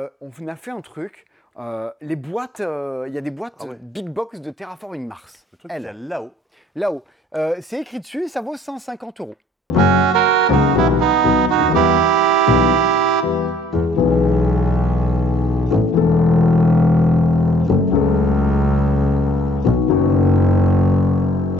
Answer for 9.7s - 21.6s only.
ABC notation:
X:1
M:4/4
L:1/16
Q:1/4=121
K:Em
V:1 name="Bandoneon"
[^CF]3 [F^A]3 [^DF]2 [B,E]2 [B,D]4 [DF]2 | [EG]12 z4 | [K:E] z16 | z16 |
z16 | z16 |]
V:2 name="Grand piano" clef=bass
[F,,^C,F,^A,F]2 z4 [^C,,C,F,A,F]2 [B,,,B,,E,G,B,G]2 z2 [B,,,B,,^D,F,B,F]2 z/2 C,,/2 =D,,/2 ^D,,/2 | [E,,E,G,B,G]2 z4 [B,,,B,,E,G,B,G]2 z4 [E,,E,G,B,G]2 z2 | [K:E] [E,,E,G,B,G]2 [B,,,B,,E,G,B,G]12- [B,,,B,,E,G,B,G]2 | [A,,,A,,E,A,B,A]2 [E,,,E,,E,A,B,A]12- [E,,,E,,E,A,B,A]2 |
[F,,F,A,CA]2 [C,,C,F,A,CA]12- [C,,C,F,A,CA]2 | [B,,,B,,D,F,B,F]2 [F,,,F,,D,F,B,F]12- [F,,,F,,D,F,B,F]2 |]
V:3 name="Double bass" clef=bass
F,,,2 z4 ^C,,2 B,,,2 z2 B,,,2 D,,2 | E,,2 z4 B,,,2 z8 | [K:E] E,,2 B,,,12- B,,,2 | A,,,2 E,,,12- E,,,2 |
F,,,2 C,,12- C,,2 | B,,,2 F,,,12- F,,,2 |]